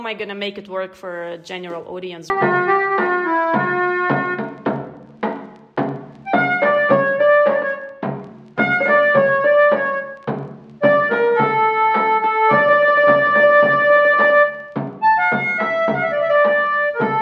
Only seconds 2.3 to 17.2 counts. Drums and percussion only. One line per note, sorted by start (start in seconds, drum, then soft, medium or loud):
2.41 darbuka dum loud
2.41 frame drum loud
2.70 darbuka ka soft
2.98 darbuka tek medium
2.98 frame drum medium
3.12 darbuka ka soft
3.53 darbuka dum medium
3.53 frame drum loud
3.82 darbuka ka soft
4.10 frame drum loud
4.10 darbuka dum medium
4.25 darbuka ka soft
4.38 frame drum medium
4.66 frame drum loud
4.66 darbuka dum medium
4.95 darbuka ka soft
5.09 darbuka ka soft
5.23 darbuka tek medium
5.23 frame drum medium
5.77 frame drum loud
5.77 darbuka dum medium
5.93 darbuka ka soft
6.34 frame drum loud
6.34 darbuka dum medium
6.63 darbuka tek medium
6.63 frame drum medium
6.89 darbuka dum medium
6.89 frame drum loud
7.19 darbuka ka soft
7.47 darbuka tek medium
7.47 frame drum medium
7.61 darbuka ka soft
8.03 frame drum medium
8.03 darbuka dum medium
8.17 darbuka ka soft
8.58 darbuka dum medium
8.58 frame drum medium
8.88 frame drum medium
9.14 darbuka dum loud
9.14 frame drum medium
9.44 darbuka ka soft
9.72 darbuka tek medium
9.72 frame drum medium
9.86 darbuka ka soft
10.27 frame drum medium
10.27 darbuka dum medium
10.43 darbuka ka soft
10.83 frame drum medium
10.83 darbuka dum medium
11.11 darbuka tek medium
11.11 frame drum medium
11.39 darbuka dum medium
11.39 frame drum medium
11.68 darbuka ka soft
11.94 darbuka tek medium
11.94 frame drum medium
12.10 darbuka ka soft
12.51 frame drum medium
12.51 darbuka dum medium
12.66 darbuka ka soft
12.79 darbuka ka soft
13.07 darbuka dum medium
13.07 frame drum medium
13.35 frame drum medium
13.62 frame drum medium
13.62 darbuka dum medium
14.19 darbuka tek medium
14.19 frame drum medium
14.34 darbuka ka soft
14.76 darbuka dum medium
14.76 frame drum medium
14.90 darbuka ka soft
15.32 darbuka dum medium
15.32 frame drum medium
15.60 darbuka tek medium
15.60 frame drum medium
15.74 darbuka ka soft
15.88 frame drum medium
15.88 darbuka dum medium
16.16 darbuka ka soft
16.31 darbuka ka soft
16.44 darbuka tek medium
16.44 frame drum medium
16.58 darbuka ka soft
17.00 darbuka dum medium
17.00 frame drum medium
17.15 darbuka ka soft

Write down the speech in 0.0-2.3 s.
am I going to make it work for a general audience?